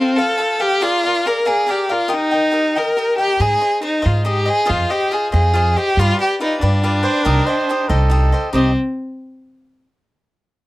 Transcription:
Already playing: C4 F4 A4 C5
0.00 F5
0.16 F4 A4 C5 F5
0.38 F4 A4 C5 F5
0.60 G4 A4 C5 F5
0.81 F4 G#4 A#4 D5 F5
1.03 A#4 D5 F5
1.26 G#4 A#4 D5 F5
1.45 G#4 A#4 D5 F5
1.67 G4 G#4 A#4 D5 F5
1.89 F4 A#4 D5 F5
2.08 G4 A#4 D#5 G5
2.14 D#4
2.31 A#4 D#5 G5
2.51 G4 A#4 D#5 G5
2.75 G4 A#4 D#5 G5
2.97 G4 A#4 D#5 G5
3.18 G4 A#4 D#5 G5
3.40 G#2 D#4 G#4 C5 D#5
3.61 G#4 C5 D#5
3.82 D#4 G#4 C5 D#5
4.02 G#2 D#4 F4 G#4 C5 D#5
4.25 D#4 G4 G#4 C5 D#5
4.46 G#4 C5 D#5
4.65 F4 G#4 C5 D#5
4.69 F2
4.90 G4 G#4 C5 D#5
5.11 F4 G#4 C5 D#5
5.32 F2 F4 G#4 C5 D#5
5.53 F4 G#4 C5 D#5
5.76 G4 G#4 C5 D#5
5.97 G2 F4 G4 B4 D5
6.19 G4 B4 D5
6.40 D#4 F4 G4 B4 D5
6.60 G2 D4 F4 G4 B4 D5
6.83 F4 G4 B4 D5
7.03 G4 B4 C5 D5
7.24 C2 D#4 G4 A#4 C5 D#5
7.46 G4 C5 D#5
7.69 D#4 G4 C5 D#5
7.89 C2 D#4 G4 A4 C5 D#5
8.10 D#4 G4 C5 D#5
8.32 G4 C5 D#5
8.53 C2 C4 D#4 G4 C5 D#5

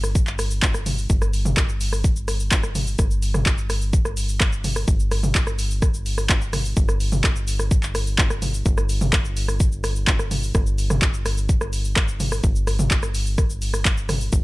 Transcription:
Already playing: G1
0.04 cross-stick, shaker
0.15 kick, shaker
0.27 clap, shaker
0.39 cross-stick, open hi-hat, shaker
0.51 shaker
0.62 kick, clap, shaker
0.74 cross-stick, shaker
0.86 mid tom, open hi-hat, shaker
0.98 shaker
1.10 G1, kick, shaker
1.22 cross-stick, shaker
1.33 open hi-hat, shaker
1.45 mid tom, shaker
1.57 kick, cross-stick, clap, shaker
1.69 shaker
1.81 open hi-hat, shaker
1.93 cross-stick, shaker
2.04 kick, shaker
2.16 shaker
2.28 cross-stick, open hi-hat, shaker
2.40 shaker
2.52 kick, clap, shaker
2.63 cross-stick, shaker
2.75 mid tom, open hi-hat, shaker
2.87 shaker
2.99 G1, kick, cross-stick, shaker
3.11 shaker
3.22 open hi-hat, shaker
3.34 cross-stick, mid tom, shaker
3.46 kick, clap, shaker
3.58 shaker
3.70 cross-stick, open hi-hat, shaker
3.82 shaker
3.93 kick, shaker
4.05 cross-stick, shaker
4.17 open hi-hat, shaker
4.29 shaker
4.41 kick, cross-stick, clap, shaker
4.53 shaker
4.64 mid tom, open hi-hat, shaker
4.76 cross-stick, shaker
4.88 G1, kick, shaker
5.00 shaker
5.11 cross-stick, open hi-hat, shaker
5.23 mid tom, shaker
5.35 kick, clap, shaker
5.47 cross-stick, shaker
5.59 open hi-hat, shaker
5.71 shaker
5.82 kick, cross-stick, shaker
5.94 shaker
6.06 open hi-hat, shaker
6.18 cross-stick, shaker
6.29 kick, clap, shaker
6.41 shaker
6.53 cross-stick, mid tom, open hi-hat, shaker
6.65 shaker
6.77 G1, kick, shaker
6.89 cross-stick, shaker
7.00 open hi-hat, shaker
7.12 mid tom, shaker
7.24 kick, cross-stick, clap, shaker
7.36 shaker
7.48 open hi-hat, shaker
7.59 cross-stick, shaker
7.71 kick, shaker
7.83 clap, shaker
7.95 cross-stick, open hi-hat, shaker
8.07 shaker
8.18 kick, clap, shaker
8.30 cross-stick, shaker
8.42 mid tom, open hi-hat, shaker
8.54 shaker
8.66 G1, kick, shaker
8.78 cross-stick, shaker
8.89 open hi-hat, shaker
9.01 mid tom, shaker
9.13 kick, cross-stick, clap, shaker
9.25 shaker
9.37 open hi-hat, shaker
9.48 cross-stick, shaker
9.60 kick, shaker
9.72 shaker
9.84 cross-stick, open hi-hat, shaker
9.96 shaker
10.07 kick, clap, shaker
10.19 cross-stick, shaker
10.31 mid tom, open hi-hat, shaker
10.43 shaker
10.55 G1, kick, cross-stick, shaker
10.67 shaker
10.78 open hi-hat, shaker
10.90 cross-stick, mid tom, shaker
11.02 kick, clap, shaker
11.14 shaker
11.26 cross-stick, open hi-hat, shaker
11.37 shaker
11.49 kick, shaker
11.61 cross-stick, shaker
11.73 open hi-hat, shaker
11.85 shaker
11.96 kick, cross-stick, clap, shaker
12.08 shaker
12.20 mid tom, open hi-hat, shaker
12.32 cross-stick, shaker
12.44 G1, kick, shaker
12.56 shaker
12.67 cross-stick, open hi-hat, shaker
12.79 mid tom, shaker
12.91 kick, clap, shaker
13.03 cross-stick, shaker
13.15 open hi-hat, shaker
13.26 shaker
13.38 kick, cross-stick, shaker
13.50 shaker
13.62 open hi-hat, shaker
13.74 cross-stick, shaker
13.85 kick, clap, shaker
13.97 shaker
14.09 cross-stick, mid tom, open hi-hat, shaker
14.21 shaker
14.33 G1, kick, shaker

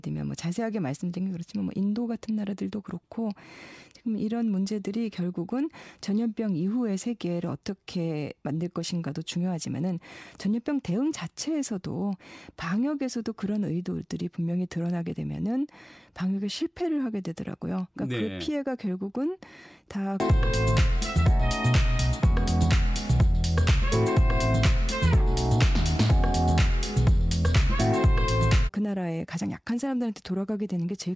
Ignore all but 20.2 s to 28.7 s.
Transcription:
Already playing: A3 C4 E4 F#4
20.20 C5
20.29 A1, kick, tambourine, cabasa
20.43 cross-stick, tambourine
20.53 A1, open hi-hat, cabasa
20.67 tambourine, low conga, cabasa
20.77 kick, clap, tambourine, cabasa
20.92 tambourine
21.01 E5, open hi-hat, high conga, cabasa
21.15 E2 E5, tambourine, low conga, cabasa
21.25 A3 C#4 D#4 F#4, kick, tambourine, cabasa
21.39 B1 D#5, tambourine, high conga
21.51 open hi-hat, cabasa
21.64 B2, tambourine, cabasa
21.75 kick, clap, cabasa
21.89 tambourine
21.99 B1, open hi-hat, cabasa
22.13 tambourine, cabasa
22.23 E2 G#3 B3 C#4 F#4, kick, tambourine, cabasa
22.37 cross-stick, tambourine
22.47 E2, open hi-hat, cabasa
22.61 tambourine, low conga, cabasa
22.72 kick, clap, cabasa
22.86 tambourine
22.96 open hi-hat, high conga, cabasa
23.09 B1, tambourine, low conga, cabasa
23.20 kick, tambourine, cabasa
23.35 tambourine
23.44 open hi-hat, cabasa
23.58 E1, cross-stick, tambourine, cabasa
23.68 kick, clap, cabasa
23.82 C#5, tambourine, high conga
23.92 A2 A3 C4 E4 F#4, open hi-hat, low conga, cabasa
24.06 C5, tambourine, cabasa
24.16 A1, kick, tambourine, cabasa
24.30 cross-stick, tambourine
24.40 A1, open hi-hat, cabasa
24.54 tambourine, low conga, cabasa
24.64 kick, clap, tambourine, cabasa
24.78 tambourine
24.89 C5, open hi-hat, high conga, cabasa
25.02 E2, tambourine, low conga, cabasa
25.12 A3 C#4 D#4 F#4, kick, cabasa
25.26 B1, tambourine, high conga
25.37 open hi-hat, cabasa
25.51 B2, tambourine, cabasa
25.62 kick, snare, clap, cabasa
25.75 D#2, snare, tambourine
25.86 open hi-hat, cabasa
25.99 A2, snare, tambourine, cabasa
26.09 G#3 B3 C#4 F#4, kick, cabasa
26.24 cross-stick, tambourine
26.34 E2, open hi-hat, cabasa
26.47 tambourine, low conga, cabasa
26.59 kick, clap, cabasa
26.72 tambourine
26.83 open hi-hat, high conga, cabasa
26.96 B1, tambourine, low conga, cabasa
27.07 E2, kick, tambourine, cabasa
27.21 tambourine
27.31 open hi-hat, cabasa
27.44 E1, cross-stick, tambourine, cabasa
27.55 C#2, kick, clap, cabasa
27.69 C#5, tambourine, high conga
27.79 A2 A3 C4 E4 F#4, open hi-hat, low conga, cabasa
27.93 C5, tambourine, cabasa
28.04 A1, kick, cabasa
28.17 cross-stick, tambourine
28.28 A1, open hi-hat, cabasa
28.41 tambourine, low conga, cabasa
28.52 kick, clap, tambourine, cabasa
28.66 tambourine

